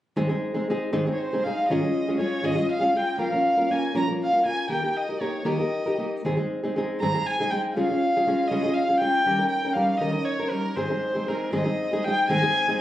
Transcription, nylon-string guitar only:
0.16 G#2 D#3 G#3 C4 D#4 G#4
0.29 G#3 C4 D#4 G#4
0.54 G#3 C4 D#4 G#4
0.70 G#3 C4 D#4 G#4
0.93 G#2 D#3 G#3 C4 D#4 G#4
1.07 G#3 C4 D#4 G#4
1.33 G#3 C4 D#4 G#4
1.45 G#3 C4 D#4 G#4
1.70 G#2 D#3 G#3 C#4 F4 G#4
1.82 G#3 C#4 F4 G#4
2.08 G#3 C#4 F4 G#4
2.18 G#3 C#4 F4 G#4
2.43 G#2 D#3 G#3 C#4 F4 G#4
2.55 G#3 C#4 F4 G#4
2.80 G#3 C#4 F4 G#4
2.95 G#3 C#4 F4 G#4
3.18 A#2 F3 A#3 C#4 F4 A#4
3.32 A#3 C#4 F4 A#4
3.58 A#3 C#4 F4 A#4
3.70 A#3 C#4 F4 A#4
3.95 A#2 F3 A#3 C#4 F4 A#4
4.08 A#3 C#4 F4 A#4
4.33 A#3 C#4 F4 A#4
4.44 A#3 C#4 F4 A#4
4.69 D#3 A#3 D#4 G4 A#4
4.83 D#4 G4 A#4
5.09 D#4 G4 A#4
5.21 A#3 D#4 G4 A#4
5.45 D#3 A#3 D#4 G4 A#4
5.59 D#4 G4 A#4
5.86 D#4 G4 A#4
5.98 A#3 D#4 G4 A#4
6.25 G#2 D#3 G#3 C4 D#4 G#4
6.37 G#3 C4 D#4 G#4
6.64 G#3 C4 D#4 G#4
6.76 G#3 C4 D#4 G#4
7.02 G#2 D#3 G#3 C4 D#4 G#4
7.15 G#3 C4 D#4 G#4
7.40 G#3 C4 D#4 G#4
7.52 G#3 C4 D#4 G#4
7.76 C#3 G#3 C#4 F4 G#4
7.90 C#4 F4 G#4
8.17 C#4 F4 G#4
8.27 G#3 C#4 F4 G#4
8.51 C#3 G#3 C#4 F4 G#4
8.64 C#4 F4 G#4
8.89 C#4 F4 G#4
9.01 G#3 C#4 F4 G#4
9.26 D#3 G3 C#4 D#4 A#4
9.39 C#4 D#4 A#4
9.65 C#4 D#4 A#4
9.75 G3 C#4 D#4 A#4
10.00 D#3 G3 C#4 D#4 A#4
10.13 C#4 D#4 A#4
10.40 C#4 D#4 A#4
10.51 G3 C#4 D#4 A#4
10.77 G#2 D#3 G#3 C4 D#4 G#4
10.90 G#3 C4 D#4 G#4
11.15 G#3 C4 D#4 G#4
11.28 G#3 C4 D#4 G#4
11.52 G#2 D#3 G#3 C4 D#4 G#4
11.66 G#3 C4 D#4 G#4
11.93 G#3 C4 D#4 G#4
12.08 G#3 C4 D#4 G#4
12.29 G#2 D#3 G#3 C4 D#4 G#4
12.43 G#3 C4 D#4 G#4
12.68 G#3 C4 D#4 G#4

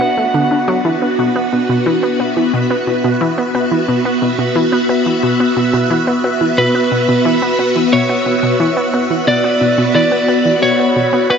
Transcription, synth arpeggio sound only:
0.01 B3
0.17 A3
0.34 D3
0.51 D3
0.68 F#3
0.85 E3
1.02 B3
1.19 B2
1.36 B3
1.53 B2
1.69 B2
1.86 E3
2.03 B3
2.20 B3
2.37 E3
2.54 B2
2.71 B3
2.87 B2
3.04 B2
3.21 E3
3.38 B3
3.55 B3
3.71 E3
3.88 B2
4.05 B3
4.22 B2
4.39 B2
4.56 E3
4.72 B3
4.89 B3
5.06 E3
5.23 B2
5.40 B3
5.57 B2
5.73 B2
5.90 E3
6.07 B3
6.24 B3
6.41 E3
6.58 B2
6.75 B3
6.92 B2
7.09 B2
7.25 E3
7.42 B3
7.59 B3
7.76 E3
7.93 B2
8.09 B3
8.26 B2
8.43 B2
8.60 E3
8.77 B3
8.94 B3
9.11 E3
9.27 B2
9.44 B3
9.61 B2
9.78 B2
9.95 E3
10.12 B3
10.28 B3
10.45 E3
10.62 B2
10.79 B3
10.96 B2
11.13 B3
11.30 F#4

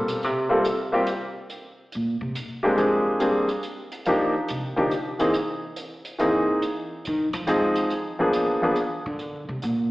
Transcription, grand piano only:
Already playing: G3 A#3 C4 F4 A4
0.49 G3 A#3 C4 F4 A4
0.92 G3 A#3 C4 F4 G4
2.63 G#3 A#3 C4 D4 G4
2.77 F3 A#3 C4 D4 G#4
3.20 G3 A#3 C4 D4 G#4
4.06 F3 A#3 D4 D#4 G4
4.76 F3 A#3 D4 D#4 G4
5.19 E3 A#3 C4 D#4 G#4
6.19 E3 A#3 C4 D#4 G#4
7.47 F3 G#3 C4 D#4 G#4
8.19 F3 A#3 B3 D4 G#4
8.62 F3 A#3 B3 D4 G#4

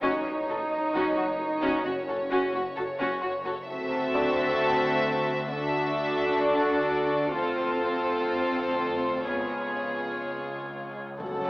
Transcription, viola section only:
0.01 F#4
0.48 F#4
0.93 F#4
1.16 F#4
1.61 F#4
1.85 F#4
2.08 F#4
2.30 F#4
2.53 F#4
2.77 F#4
2.99 F#4
3.23 F#4
3.45 F#4
3.67 F#4
5.52 F#4
7.37 F4
9.26 F4
11.19 A4

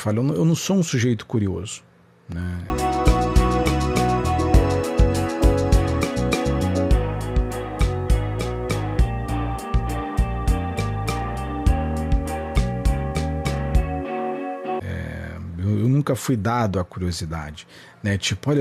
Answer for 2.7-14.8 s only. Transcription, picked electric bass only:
Already playing: C#2
3.07 A#1
3.36 B1
3.65 C#2
3.95 B1
4.24 E1
4.54 F#1
4.99 F#1
5.43 F#1
5.72 F#1
5.87 E1
6.17 B1
6.31 muted picked electric bass stroke
6.46 C#2
6.61 F#2
6.91 G#1
7.81 F#1
8.10 G#1
8.40 A#1
8.69 G#1
8.99 A#1
9.29 A#1
9.74 A#1
10.19 A#1
10.48 F2
10.78 G#1
11.07 A#1
11.37 C2
11.66 D#2
12.56 B1
12.85 C#2
13.15 D#2
13.45 C#2
13.75 D#2

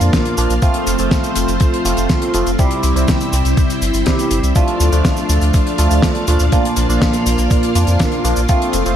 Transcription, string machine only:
Already playing: A#3 D4 F4 D5 F5
0.62 A3 C4 C5
2.59 G3 E4 C5 E5
4.56 A3 D4 F4 D5 F5
6.52 A#3
8.49 A3 C4 C5

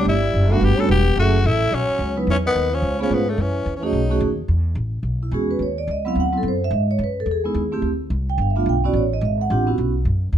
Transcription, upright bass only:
0.05 G1
0.34 F#1
0.61 G1
0.78 muted upright bass stroke
0.88 E1
1.16 F#1
1.44 A1
1.71 B1
1.88 muted upright bass stroke
1.99 C#2
2.27 E2
2.55 D#2
2.82 C#2
3.10 G#2
3.38 F#2
3.66 E2
3.93 B1
4.20 D#2
4.48 E2
4.75 A1
5.03 B1
5.31 E2
5.59 D#2
5.87 C#2
6.15 D2
6.43 F#2
6.71 G#2
6.99 F#2
7.26 E2
7.54 D#2
7.82 D2
8.10 C2
8.38 G1
8.66 B1
8.93 A1
9.21 G#1
9.50 A1
9.78 B1
10.05 F#2
10.33 E2

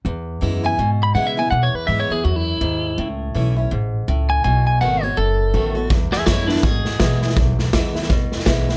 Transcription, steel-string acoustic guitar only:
0.06 E2
0.41 E3 G#3 B3 E4
0.63 B3 E4
0.79 B2
1.15 E3 G#3 B3 E4
1.37 B3 E4
1.52 E2
1.88 E3 G#3 B3 E4
2.10 B3 E4
2.25 F#2
2.61 G#2
2.98 A2
3.35 E3 A3 C#4 E4
3.56 C#4 E4
3.71 G#2
4.08 A2
4.44 B2
4.81 D#3 A3 B3 F#4
5.03 B3 F#4
5.17 F#2
5.54 D#3 A3 B3 F#4
5.75 B3 F#4
5.90 E2
6.27 E3 G#3 B3 E4
6.49 B3 E4
6.63 B2
7.00 E3 G#3 B3 E4
7.22 B3 E4
7.37 E2
7.73 E3 G#3 B3 E4
7.95 B3 E4
8.09 B2
8.46 E3 G#3 B3 E4
8.68 B3 E4

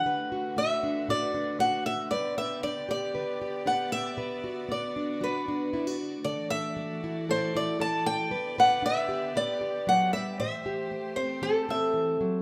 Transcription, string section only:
Already playing: D3
0.04 A3 F#4 B4
2.12 B3 G4 D5
4.19 F#4
6.25 E3 A3 F#4 D5
8.32 D3 B3 G4
10.37 E3 A3 G4 C5

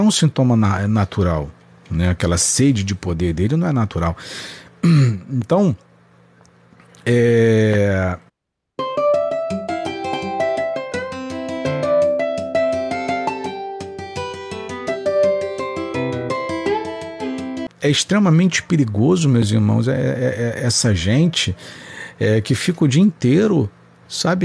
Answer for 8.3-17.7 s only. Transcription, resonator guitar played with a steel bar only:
8.79 C5
8.97 D5
9.14 E5
9.31 E5
9.69 F5
9.86 G5
10.13 G5
10.40 E5
10.58 E5
10.76 C5
10.94 C5
11.65 C5
11.83 D5
12.19 E5
12.55 E5
12.91 F5
13.09 F5
13.27 A5
13.45 G5
14.88 E5
15.06 D5
15.24 C5
15.59 C5
15.94 B4
16.30 C5
16.66 A4
17.27 G4

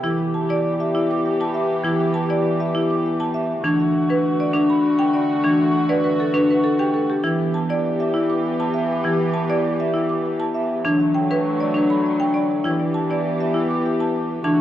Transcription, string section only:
0.04 E3 B3 G4
3.64 D3 A3 F#4
7.24 E3 B3 G4
10.85 D3 F#3 A3
12.65 E3 B3 G4
14.44 D3 A3 F#4

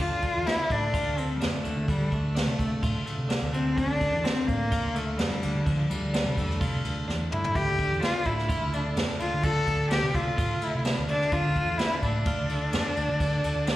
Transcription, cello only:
0.00 F4
0.46 E4
0.71 D4
1.19 C4
1.36 G3
1.43 A3
1.90 G3
2.13 A3
3.54 C4
3.77 D4
4.24 C4
4.47 A#3
4.95 A3
5.17 G3
5.64 F3
5.90 G3
7.32 E4
7.55 G4
8.03 F4
8.26 E4
8.74 D4
9.20 F4
9.43 A4
9.91 G4
10.15 F4
10.63 E4
11.09 D4
11.33 F4
11.78 E4
12.02 D4

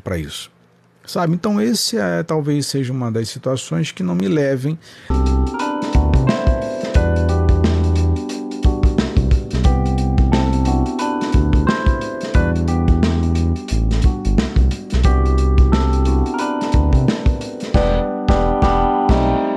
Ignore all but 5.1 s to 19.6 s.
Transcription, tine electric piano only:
Already playing: B3 C4 D4 E4 F#4 G4 A4
5.54 A#4
5.60 D4 B4
5.94 B3 D4 E4 F#4
6.27 E4 C5
6.96 G3 D4 F#4 B4
7.29 B3 G4
8.65 G3 D4 F#4
9.65 B3 G4
10.32 C4 A4
10.67 B3 D4 E4 F#4
10.99 D4 B4
11.67 E4 C5
12.35 G3 D4 F#4 B4
12.68 B3 G4
14.04 G3 D4 F#4
15.05 B3 D4 E4 F#4 G4
15.72 C4 A4
16.07 B3 D4 E4 F#4
16.34 A#4
16.39 D4 B4
17.74 G3 B3 D4 G4
18.29 G3 B3 D4 G4
18.62 G3 B3 D4 G4
19.10 G3 A3 C4 D#4

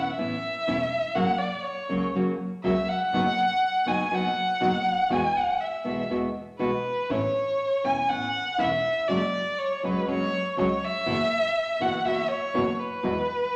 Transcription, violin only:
Already playing: F#5
0.15 E5
1.15 F#5
1.39 D5
1.62 C#5
2.64 E5
2.89 F#5
3.88 G#5
4.15 F#5
5.12 G#5
5.37 F#5
5.61 E5
6.60 B4
7.10 C#5
7.85 G#5
8.10 F#5
8.60 E5
9.08 D5
9.59 C#5
9.78 C#5
9.85 B4
10.09 C#5
10.59 C#5
10.85 E5
11.82 F#5
12.05 E5
12.29 C#5
12.79 B4

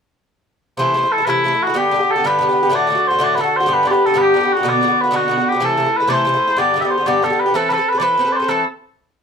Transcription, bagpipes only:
0.78 C5
1.12 A4
1.25 E4 B4
1.62 F#4
1.78 G4
2.11 A4
2.26 B4
2.75 D5
3.07 C5
3.23 D5
3.35 B4
3.41 A4
3.56 C5
3.73 B4
3.87 B4 D5
4.06 A4
4.18 G4 B4
4.53 F#4
4.69 D5
5.01 B4
5.16 F#4
5.49 G4
5.65 A4
5.97 B4
6.09 C5 D5
6.58 D5
6.81 E5
6.85 D5
6.90 C5
7.07 D5
7.24 A4
7.40 B4
7.56 A4
7.69 A4 B4
7.89 B4
7.98 D5
8.02 B4
8.32 C5 D5
8.49 A4

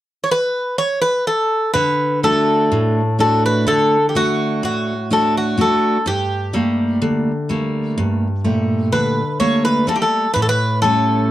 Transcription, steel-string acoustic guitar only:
1.75 D3
2.23 A3 D4 F#4
2.72 A2
3.19 A3 D4 F#4
3.67 D3
4.15 A3 D4 F#4
4.63 A2
5.11 A3 D4 F#4
5.58 A3 D4 F#4
6.06 G2
6.53 G3 A3 A#3
7.02 D3
7.49 G3 A3 A#3
7.98 G2
8.44 A#2 G3 A3
8.93 D3
9.40 G3 A3 A#3
9.87 G3 A3 A#3
10.36 A2
10.83 G3 A3 C#4

